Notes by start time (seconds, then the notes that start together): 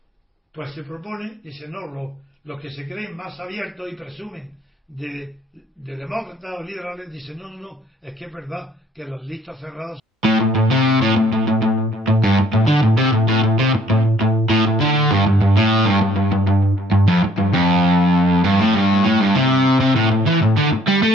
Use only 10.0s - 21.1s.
10.25 A2
10.41 A2
10.55 A2
10.71 C3
11.02 A2
11.17 A2
11.33 A2
11.48 A2
11.62 A2
12.08 A2
12.24 G2
12.38 muted overdriven electric guitar stroke
12.53 A2
12.67 D3
12.83 A2
12.97 C3
13.13 A2
13.28 A2
13.44 A2
13.59 C3
13.75 muted overdriven electric guitar stroke
13.90 A2
14.21 A2
14.49 A2
14.66 A2
14.80 D3
15.11 G2
15.26 G2
15.41 G2
15.57 A2
15.86 G2
16.02 G2
16.16 G2
16.32 G2
16.47 G2
16.92 G2
17.08 F2
17.24 muted overdriven electric guitar stroke
17.38 G2
17.53 F2
18.44 G2
18.60 A2
18.74 G2
19.04 A2
19.21 G2
19.36 C3
19.80 C3
19.96 A2
20.11 A2
20.27 E3
20.43 A2
20.58 D3
20.73 muted overdriven electric guitar stroke
20.88 G3
21.03 A3